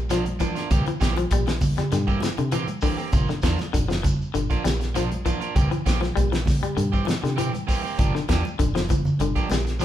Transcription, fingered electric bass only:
0, 0, Header, 1, 3, 480
1, 0, Start_track
1, 0, Tempo, 607287
1, 553, Time_signature, 4, 2, 24, 8
1, 7782, End_track
2, 0, Start_track
2, 0, Title_t, "Fingered electric bass"
2, 0, Program_c, 0, 33
2, 0, Note_on_c, 0, 34, 76
2, 404, Note_off_c, 0, 34, 0
2, 561, Note_on_c, 0, 36, 99
2, 656, Note_off_c, 0, 36, 0
2, 800, Note_on_c, 0, 34, 90
2, 987, Note_off_c, 0, 34, 0
2, 1036, Note_on_c, 0, 34, 96
2, 1414, Note_off_c, 0, 34, 0
2, 1517, Note_on_c, 0, 43, 89
2, 1803, Note_off_c, 0, 43, 0
2, 1884, Note_on_c, 0, 48, 93
2, 2071, Note_off_c, 0, 48, 0
2, 2470, Note_on_c, 0, 31, 97
2, 2570, Note_off_c, 0, 31, 0
2, 2713, Note_on_c, 0, 40, 88
2, 2811, Note_off_c, 0, 40, 0
2, 2956, Note_on_c, 0, 29, 95
2, 3334, Note_off_c, 0, 29, 0
2, 3436, Note_on_c, 0, 31, 80
2, 3533, Note_off_c, 0, 31, 0
2, 3677, Note_on_c, 0, 34, 77
2, 4244, Note_off_c, 0, 34, 0
2, 4394, Note_on_c, 0, 36, 98
2, 4492, Note_off_c, 0, 36, 0
2, 4634, Note_on_c, 0, 34, 90
2, 4823, Note_off_c, 0, 34, 0
2, 4872, Note_on_c, 0, 34, 88
2, 5252, Note_off_c, 0, 34, 0
2, 5349, Note_on_c, 0, 43, 93
2, 5639, Note_off_c, 0, 43, 0
2, 5717, Note_on_c, 0, 48, 93
2, 5907, Note_off_c, 0, 48, 0
2, 6313, Note_on_c, 0, 31, 106
2, 6412, Note_off_c, 0, 31, 0
2, 6555, Note_on_c, 0, 40, 93
2, 6654, Note_off_c, 0, 40, 0
2, 6792, Note_on_c, 0, 29, 100
2, 7173, Note_off_c, 0, 29, 0
2, 7266, Note_on_c, 0, 31, 88
2, 7369, Note_off_c, 0, 31, 0
2, 7513, Note_on_c, 0, 34, 87
2, 7782, Note_off_c, 0, 34, 0
2, 7782, End_track
3, 0, Start_track
3, 0, Title_t, "Muted fingered electric bass strokes"
3, 676, Note_on_c, 9, 29, 34
3, 755, Note_off_c, 9, 29, 0
3, 7782, End_track
0, 0, End_of_file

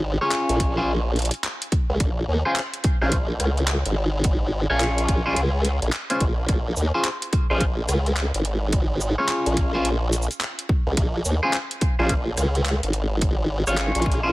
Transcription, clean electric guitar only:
0, 0, Header, 1, 2, 480
1, 0, Start_track
1, 0, Key_signature, -5, "minor"
1, 0, Tempo, 560748
1, 1714, Time_signature, 4, 2, 24, 8
1, 12260, End_track
2, 0, Start_track
2, 0, Title_t, "Clean electric guitar"
2, 0, Program_c, 0, 27
2, 181, Note_on_c, 0, 73, 81
2, 187, Note_on_c, 0, 68, 64
2, 188, Note_on_c, 0, 65, 55
2, 192, Note_on_c, 0, 61, 68
2, 628, Note_off_c, 0, 61, 0
2, 629, Note_off_c, 0, 65, 0
2, 629, Note_off_c, 0, 68, 0
2, 629, Note_off_c, 0, 73, 0
2, 660, Note_on_c, 0, 72, 93
2, 663, Note_on_c, 0, 68, 70
2, 666, Note_on_c, 0, 65, 69
2, 670, Note_on_c, 0, 61, 77
2, 780, Note_off_c, 0, 61, 0
2, 780, Note_off_c, 0, 65, 0
2, 780, Note_off_c, 0, 68, 0
2, 780, Note_off_c, 0, 72, 0
2, 2100, Note_on_c, 0, 72, 83
2, 2105, Note_on_c, 0, 68, 67
2, 2106, Note_on_c, 0, 65, 66
2, 2111, Note_on_c, 0, 61, 58
2, 2220, Note_off_c, 0, 65, 0
2, 2220, Note_off_c, 0, 72, 0
2, 2221, Note_off_c, 0, 61, 0
2, 2221, Note_off_c, 0, 68, 0
2, 2581, Note_on_c, 0, 72, 113
2, 2584, Note_on_c, 0, 68, 85
2, 2588, Note_on_c, 0, 65, 79
2, 2592, Note_on_c, 0, 61, 82
2, 2701, Note_off_c, 0, 61, 0
2, 2701, Note_off_c, 0, 65, 0
2, 2701, Note_off_c, 0, 68, 0
2, 2701, Note_off_c, 0, 72, 0
2, 4021, Note_on_c, 0, 73, 81
2, 4025, Note_on_c, 0, 68, 67
2, 4027, Note_on_c, 0, 65, 63
2, 4033, Note_on_c, 0, 61, 70
2, 4468, Note_off_c, 0, 61, 0
2, 4468, Note_off_c, 0, 65, 0
2, 4469, Note_off_c, 0, 68, 0
2, 4469, Note_off_c, 0, 73, 0
2, 4499, Note_on_c, 0, 72, 97
2, 4504, Note_on_c, 0, 68, 79
2, 4508, Note_on_c, 0, 65, 72
2, 4511, Note_on_c, 0, 61, 81
2, 4620, Note_off_c, 0, 61, 0
2, 4620, Note_off_c, 0, 65, 0
2, 4620, Note_off_c, 0, 68, 0
2, 4621, Note_off_c, 0, 72, 0
2, 5220, Note_on_c, 0, 72, 82
2, 5224, Note_on_c, 0, 68, 67
2, 5227, Note_on_c, 0, 65, 72
2, 5231, Note_on_c, 0, 61, 79
2, 5340, Note_off_c, 0, 68, 0
2, 5340, Note_off_c, 0, 72, 0
2, 5341, Note_off_c, 0, 61, 0
2, 5341, Note_off_c, 0, 65, 0
2, 5944, Note_on_c, 0, 72, 96
2, 5947, Note_on_c, 0, 68, 68
2, 5949, Note_on_c, 0, 65, 66
2, 5953, Note_on_c, 0, 61, 68
2, 6061, Note_off_c, 0, 65, 0
2, 6062, Note_off_c, 0, 61, 0
2, 6062, Note_off_c, 0, 68, 0
2, 6062, Note_off_c, 0, 72, 0
2, 6420, Note_on_c, 0, 72, 105
2, 6427, Note_on_c, 0, 68, 77
2, 6430, Note_on_c, 0, 65, 77
2, 6433, Note_on_c, 0, 61, 83
2, 6541, Note_off_c, 0, 61, 0
2, 6541, Note_off_c, 0, 72, 0
2, 6542, Note_off_c, 0, 65, 0
2, 6542, Note_off_c, 0, 68, 0
2, 7860, Note_on_c, 0, 73, 80
2, 7864, Note_on_c, 0, 68, 65
2, 7869, Note_on_c, 0, 65, 62
2, 7873, Note_on_c, 0, 61, 70
2, 8309, Note_off_c, 0, 61, 0
2, 8309, Note_off_c, 0, 65, 0
2, 8309, Note_off_c, 0, 68, 0
2, 8309, Note_off_c, 0, 73, 0
2, 8338, Note_on_c, 0, 72, 95
2, 8344, Note_on_c, 0, 68, 76
2, 8347, Note_on_c, 0, 65, 75
2, 8351, Note_on_c, 0, 61, 80
2, 8460, Note_off_c, 0, 61, 0
2, 8460, Note_off_c, 0, 65, 0
2, 8460, Note_off_c, 0, 68, 0
2, 8460, Note_off_c, 0, 72, 0
2, 9782, Note_on_c, 0, 72, 87
2, 9786, Note_on_c, 0, 68, 76
2, 9793, Note_on_c, 0, 65, 64
2, 9797, Note_on_c, 0, 61, 69
2, 9902, Note_off_c, 0, 61, 0
2, 9902, Note_off_c, 0, 65, 0
2, 9902, Note_off_c, 0, 68, 0
2, 9902, Note_off_c, 0, 72, 0
2, 10263, Note_on_c, 0, 72, 112
2, 10266, Note_on_c, 0, 68, 80
2, 10271, Note_on_c, 0, 65, 78
2, 10275, Note_on_c, 0, 61, 80
2, 10382, Note_off_c, 0, 65, 0
2, 10382, Note_off_c, 0, 68, 0
2, 10382, Note_off_c, 0, 72, 0
2, 10383, Note_off_c, 0, 61, 0
2, 11705, Note_on_c, 0, 73, 82
2, 11709, Note_on_c, 0, 68, 65
2, 11715, Note_on_c, 0, 65, 68
2, 11718, Note_on_c, 0, 61, 66
2, 12150, Note_off_c, 0, 61, 0
2, 12150, Note_off_c, 0, 68, 0
2, 12151, Note_off_c, 0, 65, 0
2, 12151, Note_off_c, 0, 73, 0
2, 12183, Note_on_c, 0, 72, 100
2, 12186, Note_on_c, 0, 68, 75
2, 12190, Note_on_c, 0, 65, 75
2, 12193, Note_on_c, 0, 61, 80
2, 12260, Note_off_c, 0, 61, 0
2, 12260, Note_off_c, 0, 65, 0
2, 12260, Note_off_c, 0, 68, 0
2, 12260, Note_off_c, 0, 72, 0
2, 12260, End_track
0, 0, End_of_file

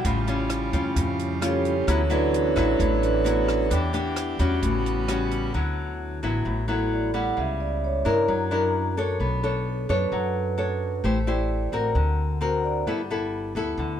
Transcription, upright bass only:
0, 0, Header, 1, 2, 480
1, 0, Start_track
1, 0, Key_signature, 2, "major"
1, 0, Tempo, 457666
1, 55, Time_signature, 4, 2, 24, 8
1, 14680, End_track
2, 0, Start_track
2, 0, Title_t, "Upright bass"
2, 0, Program_c, 0, 32
2, 50, Note_on_c, 0, 33, 91
2, 730, Note_off_c, 0, 33, 0
2, 768, Note_on_c, 0, 41, 90
2, 994, Note_off_c, 0, 41, 0
2, 1011, Note_on_c, 0, 41, 97
2, 1929, Note_off_c, 0, 41, 0
2, 1971, Note_on_c, 0, 38, 93
2, 2649, Note_off_c, 0, 38, 0
2, 2692, Note_on_c, 0, 33, 92
2, 2915, Note_off_c, 0, 33, 0
2, 2934, Note_on_c, 0, 33, 103
2, 3850, Note_off_c, 0, 33, 0
2, 3893, Note_on_c, 0, 40, 92
2, 4570, Note_off_c, 0, 40, 0
2, 4611, Note_on_c, 0, 40, 96
2, 4834, Note_off_c, 0, 40, 0
2, 4851, Note_on_c, 0, 33, 101
2, 5769, Note_off_c, 0, 33, 0
2, 5815, Note_on_c, 0, 38, 92
2, 6491, Note_off_c, 0, 38, 0
2, 6535, Note_on_c, 0, 33, 87
2, 6757, Note_off_c, 0, 33, 0
2, 6771, Note_on_c, 0, 33, 99
2, 7690, Note_off_c, 0, 33, 0
2, 7732, Note_on_c, 0, 37, 94
2, 8411, Note_off_c, 0, 37, 0
2, 8448, Note_on_c, 0, 43, 90
2, 8674, Note_off_c, 0, 43, 0
2, 8688, Note_on_c, 0, 42, 103
2, 9609, Note_off_c, 0, 42, 0
2, 9646, Note_on_c, 0, 35, 92
2, 10329, Note_off_c, 0, 35, 0
2, 10375, Note_on_c, 0, 42, 90
2, 10598, Note_off_c, 0, 42, 0
2, 10611, Note_on_c, 0, 42, 100
2, 11532, Note_off_c, 0, 42, 0
2, 11577, Note_on_c, 0, 33, 91
2, 12255, Note_off_c, 0, 33, 0
2, 12294, Note_on_c, 0, 33, 85
2, 12518, Note_off_c, 0, 33, 0
2, 12533, Note_on_c, 0, 38, 101
2, 13453, Note_off_c, 0, 38, 0
2, 13496, Note_on_c, 0, 31, 85
2, 14175, Note_off_c, 0, 31, 0
2, 14211, Note_on_c, 0, 38, 91
2, 14437, Note_off_c, 0, 38, 0
2, 14448, Note_on_c, 0, 38, 102
2, 14680, Note_off_c, 0, 38, 0
2, 14680, End_track
0, 0, End_of_file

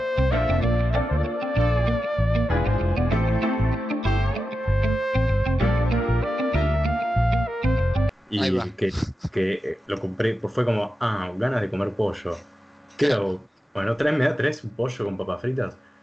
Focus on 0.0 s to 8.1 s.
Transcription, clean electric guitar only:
0, 0, Header, 1, 3, 480
1, 0, Start_track
1, 0, Tempo, 622407
1, 482, Time_signature, 4, 2, 24, 8
1, 6242, End_track
2, 0, Start_track
2, 0, Title_t, "Clean electric guitar"
2, 0, Program_c, 0, 27
2, 136, Note_on_c, 0, 60, 78
2, 203, Note_off_c, 0, 60, 0
2, 378, Note_on_c, 0, 60, 75
2, 444, Note_off_c, 0, 60, 0
2, 483, Note_on_c, 0, 58, 77
2, 563, Note_off_c, 0, 58, 0
2, 725, Note_on_c, 0, 60, 83
2, 804, Note_off_c, 0, 60, 0
2, 1093, Note_on_c, 0, 60, 69
2, 1161, Note_off_c, 0, 60, 0
2, 1200, Note_on_c, 0, 62, 79
2, 1281, Note_off_c, 0, 62, 0
2, 1444, Note_on_c, 0, 58, 88
2, 1523, Note_off_c, 0, 58, 0
2, 1812, Note_on_c, 0, 58, 79
2, 1880, Note_off_c, 0, 58, 0
2, 2049, Note_on_c, 0, 59, 74
2, 2118, Note_off_c, 0, 59, 0
2, 2287, Note_on_c, 0, 59, 78
2, 2356, Note_off_c, 0, 59, 0
2, 2398, Note_on_c, 0, 57, 85
2, 2479, Note_off_c, 0, 57, 0
2, 2638, Note_on_c, 0, 60, 86
2, 2719, Note_off_c, 0, 60, 0
2, 3009, Note_on_c, 0, 62, 74
2, 3077, Note_off_c, 0, 62, 0
2, 3118, Note_on_c, 0, 64, 79
2, 3199, Note_off_c, 0, 64, 0
2, 3358, Note_on_c, 0, 57, 82
2, 3439, Note_off_c, 0, 57, 0
2, 3729, Note_on_c, 0, 57, 86
2, 3797, Note_off_c, 0, 57, 0
2, 3968, Note_on_c, 0, 60, 79
2, 4037, Note_off_c, 0, 60, 0
2, 4208, Note_on_c, 0, 60, 74
2, 4277, Note_off_c, 0, 60, 0
2, 4318, Note_on_c, 0, 55, 76
2, 4399, Note_off_c, 0, 55, 0
2, 4559, Note_on_c, 0, 58, 90
2, 4639, Note_off_c, 0, 58, 0
2, 4927, Note_on_c, 0, 60, 70
2, 4996, Note_off_c, 0, 60, 0
2, 5040, Note_on_c, 0, 62, 77
2, 5120, Note_off_c, 0, 62, 0
2, 5279, Note_on_c, 0, 58, 86
2, 5360, Note_off_c, 0, 58, 0
2, 5648, Note_on_c, 0, 58, 80
2, 5717, Note_off_c, 0, 58, 0
2, 5886, Note_on_c, 0, 60, 78
2, 5956, Note_off_c, 0, 60, 0
2, 6133, Note_on_c, 0, 60, 68
2, 6200, Note_off_c, 0, 60, 0
2, 6242, End_track
3, 0, Start_track
3, 0, Title_t, "Muted clean electric guitar strokes"
3, 248, Note_on_c, 9, 29, 42
3, 325, Note_off_c, 9, 29, 0
3, 615, Note_on_c, 9, 29, 39
3, 692, Note_off_c, 9, 29, 0
3, 964, Note_on_c, 9, 29, 48
3, 1041, Note_off_c, 9, 29, 0
3, 1570, Note_on_c, 9, 29, 45
3, 1647, Note_off_c, 9, 29, 0
3, 2160, Note_on_c, 9, 29, 45
3, 2237, Note_off_c, 9, 29, 0
3, 2528, Note_on_c, 9, 29, 44
3, 2605, Note_off_c, 9, 29, 0
3, 2878, Note_on_c, 9, 29, 46
3, 2955, Note_off_c, 9, 29, 0
3, 3487, Note_on_c, 9, 29, 46
3, 3564, Note_off_c, 9, 29, 0
3, 4075, Note_on_c, 9, 29, 37
3, 4152, Note_off_c, 9, 29, 0
3, 4449, Note_on_c, 9, 29, 35
3, 4526, Note_off_c, 9, 29, 0
3, 4802, Note_on_c, 9, 29, 42
3, 4879, Note_off_c, 9, 29, 0
3, 5408, Note_on_c, 9, 29, 45
3, 5485, Note_off_c, 9, 29, 0
3, 6000, Note_on_c, 9, 29, 39
3, 6077, Note_off_c, 9, 29, 0
3, 6242, End_track
0, 0, End_of_file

